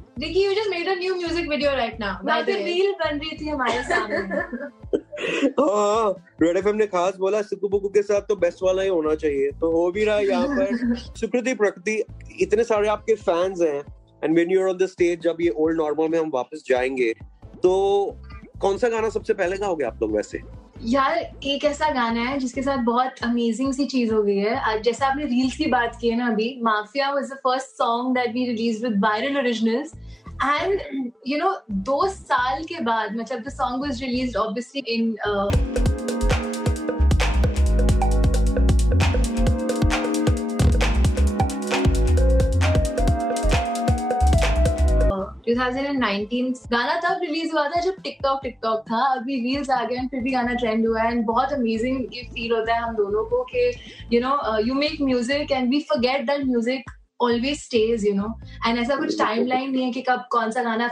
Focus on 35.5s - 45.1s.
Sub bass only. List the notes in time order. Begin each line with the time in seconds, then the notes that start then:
35.53 G#1
35.76 F1
36.21 F1
36.99 C#2
37.11 G#1
37.34 B1
37.56 C#2
37.66 G#1
38.56 A#1
38.79 G#1
38.92 F2
39.14 G#1
39.37 F1
39.82 F1
40.59 C#2
40.72 G#1
40.95 B1
41.17 C#2
41.85 G#1
41.95 G#1
42.07 D#2
42.17 A#1
42.40 G#1
42.53 F2
42.75 G#1
42.98 F1
43.43 F1
44.20 C#2
44.33 G#1
44.56 B1
44.78 C#2
44.88 G#1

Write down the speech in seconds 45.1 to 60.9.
2019 गाना तब रिलीज़ हुआ था जब टिकटॉक टिकटॉक था। अभी रील्स आ गए फिर भी गाना ट्रेंड हुआ है। एंड बहुत अमेजिंग ये फील होता है हम दोनों को कि you know you make music and we forget that music always stage you know and ऐसा कुछ टाइमलाइन नहीं है कि कब कौन सा गाना